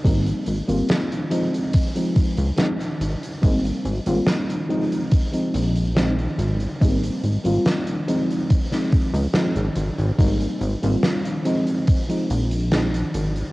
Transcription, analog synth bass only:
\new Staff \with { instrumentName = "Analog synth bass" } { \clef bass \time 4/4 \key aes \major \tempo 4 = 71 aes,,16 r16 aes,,16 aes,,16 r4. r16 des,16 r8 aes,,16 r16 | aes,,16 r16 aes,,16 aes,,16 r4. bes,,8. r16 aes,,16 r16 | aes,,16 r16 aes,,16 aes,,16 r4. r16 des,16 r16 aes,,16 aes,,16 aes,,16 | aes,,16 r16 aes,,16 aes,,16 r4. bes,,8. r16 aes,,16 r16 | }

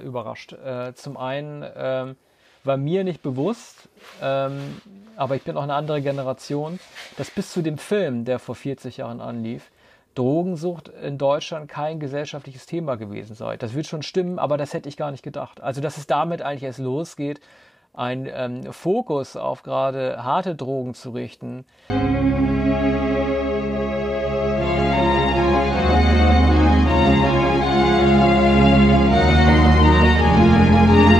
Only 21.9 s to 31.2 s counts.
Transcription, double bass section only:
\new Staff \with { instrumentName = "Double bass section" } { \clef bass \time 6/8 \key cis \minor \tempo 4. = 53 cis,4. cis,4. | \key des \major des,4. ees,4. | des,4. des,4. | ees,4. f,,4. | }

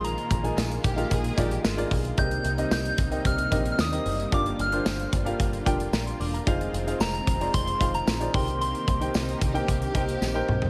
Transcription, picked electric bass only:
\new Staff \with { instrumentName = "Picked electric bass" } { \clef bass \time 4/4 \key c \minor \tempo 4 = 112 bes,,8 bes,,8 bes,,8 bes,,8 bes,,8 bes,,8 aes,,8 b,,8 | c,8 c,8 c,8 c,8 c,8 bes,,8 ees,8 fis,,8 | g,,8 g,,8 g,,8 g,,8 g,,8 f,,8 bes,,8 e,,8 | f,,8 f,,8 f,,8 f,,8 f,,8 f,,8 bes,,8 c,8~ |
c,8 c,8 c,8 c,8 c,8 c,8 bes,,8 b,,8 | }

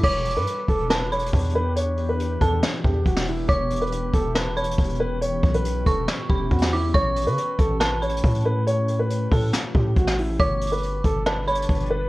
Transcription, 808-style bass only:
\new Staff \with { instrumentName = "808-style bass" } { \clef bass \time 4/4 \key e \dorian \tempo 4 = 139 e,,8. g,16 r8 e,,4. e,4~ | e,4. e,8 r8 e,8 e,,4 | e,,4. e,,4. e,,4~ | e,,8 b,,4 e,,8 r8 e,,8 e,4 |
a,,8. cis16 r8 a,,4. a,4~ | a,4. a,8 r8 a,8 a,,4 | g,,4. g,,4. g,,4 | }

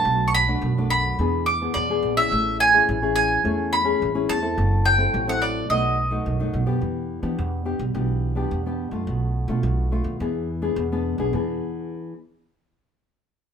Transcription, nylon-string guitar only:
\new Staff \with { instrumentName = "Nylon-string guitar" } { \time 4/4 \key b \phrygian \tempo 4 = 106 << { <fis a d'>8. <fis a d'>8 <fis a d'>8. <b d' gis'>8 r16 <b d' gis'>8 <b d' gis'>8 <cis' e' gis'>16~ | <cis' e' gis'>8. <cis' e' gis'>8 <cis' e' gis'>8. <cis' e' gis'>8. <cis' e' gis'>8 <cis' e' gis'>8 <c' e' a'>16~ | <c' e' a'>8. <c' e' a'>8 <c' e' a'>8. <fis a dis'>8 r16 <fis a dis'>8 <fis a dis'>8 <b d' g'>16~ | <b d' g'>8. <b d' g'>8. <b d' g'>16 r16 <b d' g'>8. <b d' g'>8 <b d' g'>8 <a d' f'>16~ |
<a d' f'>8. <a d' f'>8. <a d' f'>8 <b d' gis'>8 r16 <b d' gis'>8 <b d' gis'>8 <b d' gis'>16~ | <b d' gis'>8. r2. r16 | } \\ { b,4 fis,4 e4 b,4 | a4 e4 a4 e4 | fis4 fis4 b,4 fis,4 | e4 b,4 e4 b,4 |
b,4 b,4 e4 b,4 | <e b d' gis'>8 r2. r8 | } >> }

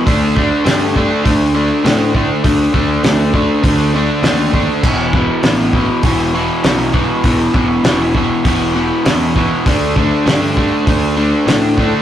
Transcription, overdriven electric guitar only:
\new Staff \with { instrumentName = "Overdriven electric guitar" } { \clef bass \time 4/4 \key d \mixolydian \tempo 4 = 100 <d a d'>8 <d a d'>8 <d a d'>8 <d a d'>8 <d a d'>8 <d a d'>8 <d a d'>8 <d a d'>8 | <d a d'>8 <d a d'>8 <d a d'>8 <d a d'>8 <d a d'>8 <d a d'>8 <d a d'>8 <d a d'>8 | <e, b, e>8 <e, b, e>8 <e, b, e>8 <e, b, e>8 <e, b, e>8 <e, b, e>8 <e, b, e>8 <e, b, e>8 | <e, b, e>8 <e, b, e>8 <e, b, e>8 <e, b, e>8 <e, b, e>8 <e, b, e>8 <e, b, e>8 <e, b, e>8 |
<d a d'>8 <d a d'>8 <d a d'>8 <d a d'>8 <d a d'>8 <d a d'>8 <d a d'>8 <d a d'>8 | }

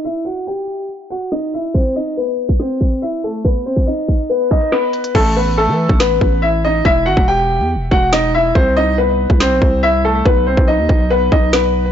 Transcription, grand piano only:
\new Staff \with { instrumentName = "Grand piano" } { \time 4/4 \key e \minor \tempo 4 = 141 <e' e''>8 <fis' fis''>8 <g' g''>4 r8 <fis' fis''>8 <dis' dis''>8 <e' e''>8 | <c' c''>8 <dis' dis''>8 <b b'>4 <c' c''>4 <e' e''>8 <a a'>8 | <b b'>8 <c' c''>8 <dis' dis''>4 <b b'>8 <dis' dis''>8 <b b'>4 | <a a'>8 <b b'>8 <a a'>4 <b b'>4 <e' e''>8 <dis' dis''>8 |
<e' e''>8 <fis' fis''>8 <g' g''>4 r8 <fis' fis''>8 <dis' dis''>8 <e' e''>8 | <c' c''>8 <dis' dis''>8 <b b'>4 <c' c''>4 <e' e''>8 <a a'>8 | <b b'>8 <c' c''>8 <dis' dis''>4 <b b'>8 <dis' dis''>8 <b b'>4 | }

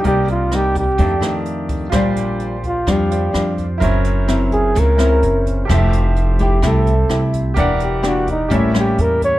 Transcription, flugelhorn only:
\new Staff \with { instrumentName = "Flugelhorn" } { \time 4/4 \key bes \major \tempo 4 = 128 g'8 f'8 g'8 g'4. r4 | r4. f'8 g'4. r8 | r4. aes'8 ais'4. r8 | r4. g'8 a'4. r8 |
r8 g'8 fis'8 ees'8 e'8 g'8 bes'8 cis''8 | }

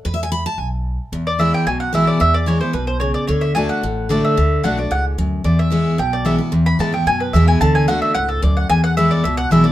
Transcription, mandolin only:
\new Staff \with { instrumentName = "Mandolin" } { \time 4/4 \key e \mixolydian \tempo 4 = 222 r1 | r8 d''8 e''8 g''8 gis''8 fis''8 e''8 d''8 | e''8 d''8 cis''8 c''8 b'8 c''8 cis''8 d''8 | cis''8 e''8 gis''8 fis''4. d''8 e''8~ |
e''4 fis''8 d''8 fis''8 r4. | d''8 e''4. g''8 d''8 e''8 r8 | r8 b''8 a''8 g''8 gis''8 b'8 e''8 gis''8 | a''8 gis''8 fis''8 e''8 fis''8 a'8 d''8 fis''8 |
gis''8 fis''8 e''8 d''8 e''8 fis''8 e''8 d''8 | }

